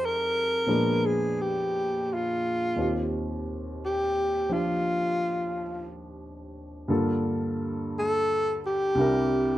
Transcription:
Already playing: F2 F3 G#3 D#4 G4
0.05 A#4
0.66 A#2 F3 G#3 B3 D4
1.06 G#4
1.41 G4
2.14 F4
2.76 D#2 D#3 C4 F4
2.81 G4
3.85 G4
4.49 F3 D4 F4 G4
6.88 G2 D3 A#3 F4 A4
7.99 A4
8.66 G4
8.95 C2 C3 D4
9.00 E4 A#4

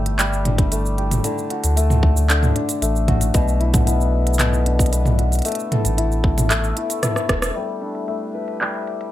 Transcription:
Already playing: G1 D3 G3 A3 B3 E4 G4 A4
0.06 closed hi-hat
0.19 G3, clap, closed hi-hat, shaker
0.33 shaker
0.45 D4, closed hi-hat, mid tom
0.58 kick, closed hi-hat
0.72 A3, closed hi-hat, shaker
0.86 shaker
0.98 G4, closed hi-hat
1.11 closed hi-hat, mid tom, shaker
1.24 D3, closed hi-hat, shaker
1.38 shaker
1.50 F#4, closed hi-hat
1.64 D2, closed hi-hat, shaker
1.77 A3, closed hi-hat, shaker
1.90 mid tom, shaker
2.03 kick
2.17 shaker
2.29 D3, clap, closed hi-hat, shaker
2.43 mid tom, shaker
2.56 D4, closed hi-hat
2.69 closed hi-hat, shaker
2.82 A1 A3, closed hi-hat, shaker
2.96 shaker
3.08 F#4, kick, closed hi-hat, mid tom
3.21 closed hi-hat, shaker
3.34 B1 B2, kick, closed hi-hat, shaker
3.48 shaker
3.60 E4, closed hi-hat
3.74 F#4, kick, closed hi-hat, mid tom, shaker
3.87 B3, closed hi-hat, shaker
4.01 shaker
4.27 closed hi-hat
4.34 shaker
4.39 B2, clap, closed hi-hat, mid tom, shaker
4.54 shaker
4.66 D4, closed hi-hat
4.79 kick, shaker
4.86 closed hi-hat
4.92 B3, closed hi-hat, shaker
5.06 mid tom, shaker
5.18 F#4, closed hi-hat
5.32 closed hi-hat, shaker
5.35 closed hi-hat
5.39 closed hi-hat
5.42 closed hi-hat
5.45 A3, closed hi-hat, shaker
5.48 closed hi-hat
5.52 closed hi-hat
5.55 closed hi-hat
5.59 shaker
5.72 A4, closed hi-hat, mid tom
5.85 A1, closed hi-hat, shaker
5.97 E4, closed hi-hat
6.12 shaker
6.24 kick
6.38 closed hi-hat, mid tom, shaker
6.50 A3, clap, closed hi-hat, shaker
6.64 shaker
6.77 E4, closed hi-hat
6.90 closed hi-hat, shaker
7.03 E4, cross-stick, closed hi-hat, mid tom, shaker
7.16 cross-stick, shaker
7.29 E1 A4, kick, cross-stick, closed hi-hat
7.42 cross-stick, closed hi-hat, shaker
7.56 G3, closed hi-hat
7.82 D4, closed hi-hat
7.95 closed hi-hat
8.08 A3, closed hi-hat
8.35 B4
8.48 closed hi-hat
8.61 G3, clap, closed hi-hat
8.87 closed hi-hat
9.01 closed hi-hat

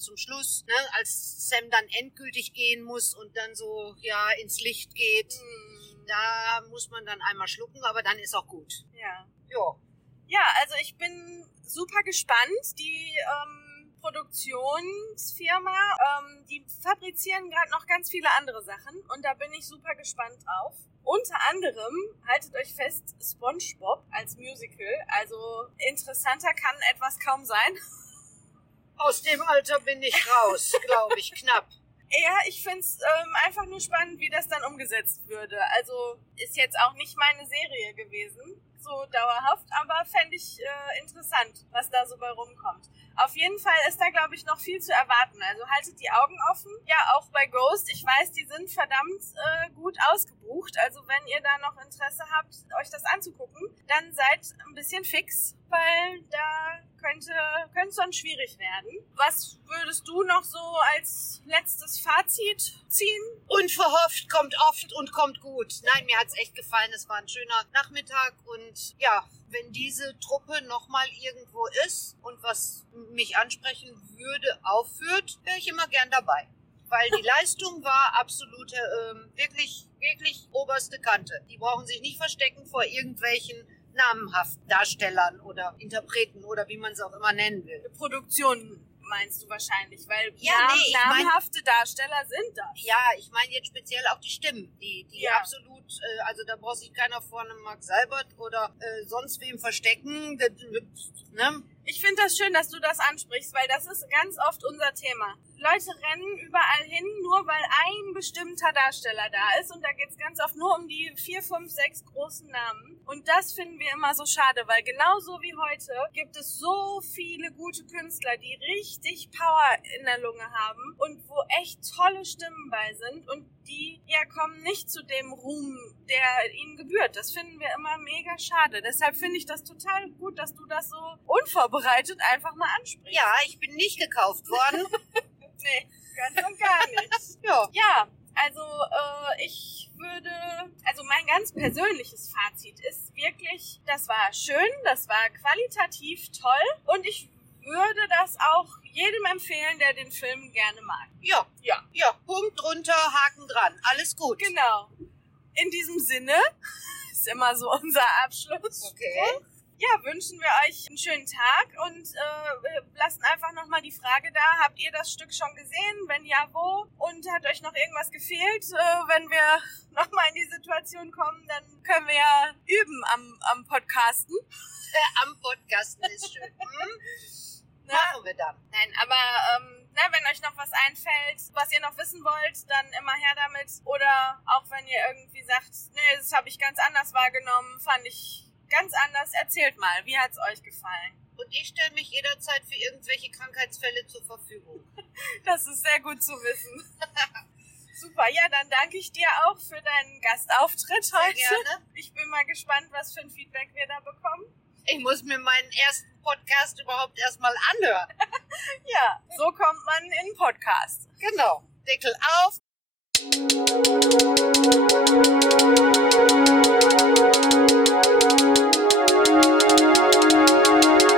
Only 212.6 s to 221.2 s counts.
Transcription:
213.15 C#4 G#4 A#4 B4 F#5, closed hi-hat
213.32 closed hi-hat
213.50 closed hi-hat
213.67 closed hi-hat
213.85 closed hi-hat
214.02 closed hi-hat
214.11 closed hi-hat
214.19 closed hi-hat
214.37 closed hi-hat
214.54 closed hi-hat
214.64 closed hi-hat
214.72 closed hi-hat
214.89 closed hi-hat
215.07 closed hi-hat
215.24 closed hi-hat
215.42 closed hi-hat
215.51 closed hi-hat
215.59 closed hi-hat
215.77 closed hi-hat
215.94 closed hi-hat
216.11 closed hi-hat
216.29 closed hi-hat
216.46 closed hi-hat
216.64 closed hi-hat
216.81 closed hi-hat
216.90 closed hi-hat
216.99 closed hi-hat
217.16 closed hi-hat
217.34 closed hi-hat
217.43 closed hi-hat
217.51 closed hi-hat
217.69 closed hi-hat
217.86 closed hi-hat
218.03 closed hi-hat
218.21 closed hi-hat
218.30 closed hi-hat
218.38 closed hi-hat
218.56 D#4 F#4 C#5 F5, closed hi-hat
218.73 closed hi-hat
218.90 closed hi-hat
219.08 closed hi-hat
219.25 closed hi-hat
219.43 closed hi-hat
219.60 closed hi-hat
219.69 closed hi-hat
219.78 closed hi-hat
219.95 closed hi-hat
220.13 closed hi-hat
220.22 closed hi-hat
220.30 closed hi-hat
220.47 closed hi-hat
220.65 closed hi-hat
220.82 closed hi-hat
221.00 closed hi-hat
221.09 closed hi-hat

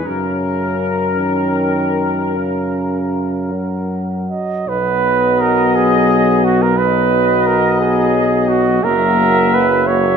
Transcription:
0.04 F#2 C#3 C#4 A#4
1.19 D#3
2.36 C#3
3.52 F#3
4.29 D#5
4.66 B1 F#3 B3 B4 D#5
5.40 A#4
5.75 G#4
6.44 F#4
6.62 A#4
6.77 F#3 B3 B4 D#5
7.47 A#4
7.80 G#4
8.48 F#4
8.82 F#1 F#3 A#3 A#4 E5
9.54 B4
9.86 F#3 A#3 C#5 E5

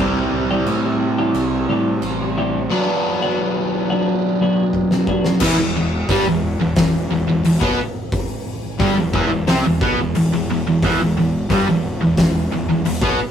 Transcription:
Already playing: C2 C3
0.00 E3 G3 C4 D4 E4 G4
0.16 muted clean electric guitar stroke
0.32 C2
0.51 E3 G3 D4 G4
0.66 A2, muted clean electric guitar stroke, crash
0.85 muted clean electric guitar stroke
1.18 E3 G3 D4 G4
1.34 C2, crash
1.68 A2 E3 G3 D4 G4
2.02 A1, crash
2.21 muted clean electric guitar stroke
2.38 E3 G3 D4 G4
2.70 B2 F#3 B3 D4 F#4
2.89 muted clean electric guitar stroke
3.22 F#3 B3 D4 F#4
3.40 muted clean electric guitar stroke
3.57 muted clean electric guitar stroke
3.90 F#3 B3 D4 F#4
4.41 F#3 B3 D4 F#4
4.73 kick
4.91 muted clean electric guitar stroke, snare
5.07 F#3 B3 D4 F#4, kick
5.25 snare
5.40 E1 E2 E3, kick, crash
5.58 E1 E2
5.75 E1 E2
6.09 G1 G2 G3, kick, open hi-hat
6.26 E1 E2
6.60 E1 E2
6.76 E1 E2, kick, snare, open hi-hat
7.11 E1 E2
7.27 E1 E2
7.43 E1 E2, open hi-hat
7.60 B1 B2 B3, kick
8.12 kick, open hi-hat
8.79 G1 G2 G3, kick, open hi-hat
8.97 E1 E2
9.13 E1 E2 E3, kick
9.30 E1 E2
9.47 C2 C3 C4, snare, open hi-hat
9.65 E1 E2
9.81 B1 B2 B3, kick
9.99 E1 E2
10.15 E1 E2, open hi-hat
10.33 E1 E2
10.50 E1 E2
10.66 E1 E2
10.83 E1 E2 E3, kick, open hi-hat
11.01 E1 E2
11.17 E1 E2
11.50 G1 G2 G3, kick, open hi-hat
11.68 E1 E2
12.02 E1 E2
12.17 E1 E2, kick, snare, open hi-hat
12.52 E1 E2
12.69 E1 E2
12.85 E1 E2, open hi-hat
13.02 B1 B2 B3, kick

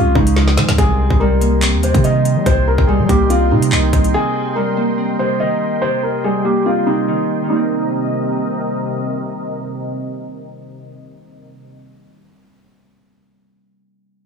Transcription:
Already playing: C#3 F3 G#3 C4 C#4 F4 G#4 F5 C6
0.00 C2
0.15 C#2 C#3 D#4, kick
0.27 closed hi-hat
0.36 F3, snare
0.48 snare
0.57 F3, snare, closed hi-hat
0.69 C#2, snare, closed hi-hat
0.78 C2 C3 G#4 A#4 D#5 G5 C6, kick, closed hi-hat
1.10 C2, kick
1.20 G3 A#4
1.41 A#3, closed hi-hat
1.62 C4, clap, closed hi-hat
1.73 D#2
1.83 C3 C5, closed hi-hat
1.94 C3, kick, closed hi-hat
2.04 D#3 D#5, closed hi-hat
2.25 closed hi-hat
2.36 G3
2.46 C2 C3 C5, kick, closed hi-hat
2.68 A#4
2.78 C2, kick
2.87 G3 G#4
2.99 G3
3.09 C2 A#3 G4, kick, closed hi-hat
3.30 C4 F4, closed hi-hat
3.51 C3 D#4
3.62 closed hi-hat
3.72 C2 D#3, clap
3.93 C2, kick, closed hi-hat
4.04 closed hi-hat
4.14 C3 G#4
4.56 G3 A#4
4.77 A#3
4.98 C4
5.19 C3 C5
5.40 D#3 D#5
5.82 C3 C5
6.03 A#4
6.24 G3 G#4
6.45 A#3 G4
6.66 C4 F4
6.87 C3 D#4
7.08 D#3
7.44 D#3
7.48 C3 G3 C4 D#4 A#4 D#5
7.52 A#3
7.56 C4

